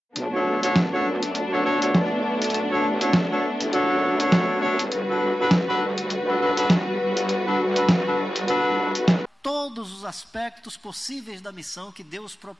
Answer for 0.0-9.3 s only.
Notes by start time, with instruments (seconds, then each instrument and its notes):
0.16 wobble bass B1, string section A3 B3 D4, closed hi-hat
0.33 horn section D4 F#4 A4 C#5
0.63 horn section D4 F#4 A4 C#5, closed hi-hat
0.76 snare, closed hi-hat
0.93 horn section D4 F#4 A4 C#5
1.05 wobble bass F#2
1.23 closed hi-hat
1.35 closed hi-hat
1.52 horn section D4 F#4 A4 C#5
1.65 wobble bass D2, horn section D4 F#4 A4 C#5
1.82 horn section D4 F#4 A4 C#5, closed hi-hat
1.95 wobble bass B1, snare, closed hi-hat
2.24 wobble bass B1
2.42 closed hi-hat
2.44 closed hi-hat
2.50 closed hi-hat
2.54 closed hi-hat
2.71 horn section D4 F#4 A4 C#5
2.84 wobble bass A1
3.01 horn section D4 F#4 A4 C#5, closed hi-hat
3.13 snare, closed hi-hat
3.31 horn section D4 F#4 A4 C#5
3.60 wobble bass A1, closed hi-hat
3.73 horn section D4 F#4 A4 C#5, closed hi-hat
3.90 wobble bass F#2
4.20 horn section D4 F#4 A4 C#5, closed hi-hat
4.32 snare, closed hi-hat
4.62 horn section D4 F#4 A4 C#5
4.79 wobble bass A1, closed hi-hat
4.91 wobble bass G1, string section G3 F#4 B4, closed hi-hat
5.09 horn section D4 F#4 A4 B4
5.39 horn section D4 F#4 A4 B4
5.51 snare, closed hi-hat
5.68 horn section D4 F#4 A4 B4
5.80 wobble bass D2
5.98 closed hi-hat
6.10 closed hi-hat
6.28 horn section D4 F#4 A4 B4
6.40 wobble bass B1, horn section D4 F#4 A4 B4
6.57 horn section D4 F#4 A4 B4, closed hi-hat
6.70 wobble bass G1, snare, closed hi-hat
6.99 wobble bass G1
7.17 closed hi-hat
7.29 closed hi-hat
7.46 horn section D4 F#4 A4 B4
7.59 wobble bass D2
7.76 horn section D4 F#4 A4 B4, closed hi-hat
7.89 snare, closed hi-hat
8.06 wobble bass G1, horn section D4 F#4 A4 B4
8.36 closed hi-hat
8.48 horn section D4 F#4 A4 B4, closed hi-hat
8.95 wobble bass B1, closed hi-hat
9.08 snare, closed hi-hat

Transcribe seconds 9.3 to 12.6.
todos os aspectos possíveis da missão que Deus,